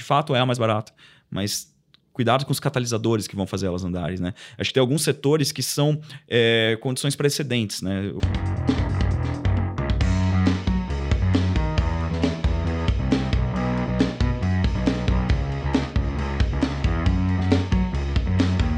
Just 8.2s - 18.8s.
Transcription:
<<
  \new Staff \with { instrumentName = "Picked electric bass" } { \clef bass \time 4/4 \key fis \mixolydian \tempo 4 = 136 fis,,8. e,,8. fis,,8 e,,8 r16 fis,,8 r16 cis,16 r16 | fis,8. fis,8 r16 fis16 r16 cis,8 r16 fis,8. dis8 | e,8. e,8 r16 e,8 e,8 r16 c,8. b,,8 | b,,8. b,,8 r16 b,16 r16 fis,8 r16 b,,8. b,,8 |
cis,8. cis,8 r16 cis,8 cis,8 r16 cis,8. e,8 | fis,8. fis,8 r16 fis16 r16 cis,8 r16 fis,8. dis,8 | }
  \new DrumStaff \with { instrumentName = "Drums" } \drummode { \time 4/4 <hh bd>16 <hh bd>16 hh16 hh16 <hh sn>16 <hh bd>16 hho16 bd16 hh16 <hh sn>16 hh16 bd16 tommh8 toml16 bd16 | <cymc bd>8 cymc8 <cymc sn>8 <cymc bd>8 cymc8 <cymc bd>8 <cymc sn>16 sn16 <cymc bd>8 | <cymc bd>8 cymc16 sn16 <cymc sn>8 <cymc bd>8 cymc8 <cymc bd>8 <cymc sn>16 sn16 <cymc bd>8 | cymc8 cymc8 <cymc sn>8 <cymc bd>8 cymc8 <cymc bd>8 <cymc sn>16 sn16 <cymc bd>8 |
<cymc bd>8 cymc8 <cymc sn>8 <cymc bd>8 cymc8 <cymc bd>8 <cymc sn>16 sn16 <cymc bd>8 | <cymc bd>8 cymc16 sn16 <cymc sn>8 <cymc bd>8 cymc8 <cymc bd>8 <cymc sn>16 sn16 <cymc bd>8 | }
>>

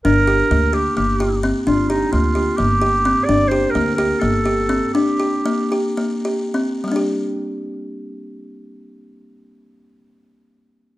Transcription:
<<
  \new Staff \with { instrumentName = "Clarinet" } { \time 7/8 \key g \minor \tempo 4 = 121 bes'4. g'8 g'4 r8 | f'8 ees'8 f'4 g'4. | d''8 c''8 bes'8 bes'8 a'4. | g'2 r4. |
r2. r8 | r2. r8 | }
  \new Staff \with { instrumentName = "Kalimba" } { \time 7/8 \key g \minor d'8 g'8 bes8 g'8 bes8 g'8 c'8 | d'8 g'8 bes8 g'8 bes8 g'8 c'8 | d'8 g'8 bes8 g'8 bes8 g'8 c'8 | d'8 g'8 bes8 g'8 bes8 g'8 c'8 |
<g bes d' g'>2.~ <g bes d' g'>8~ | <g bes d' g'>2.~ <g bes d' g'>8 | }
  \new Staff \with { instrumentName = "Upright bass" } { \clef bass \time 7/8 \key g \minor g,,4 d,4 g,,4. | g,,4 d,4 g,,4. | g,,4 d,4 g,,4. | r2. r8 |
r2. r8 | r2. r8 | }
>>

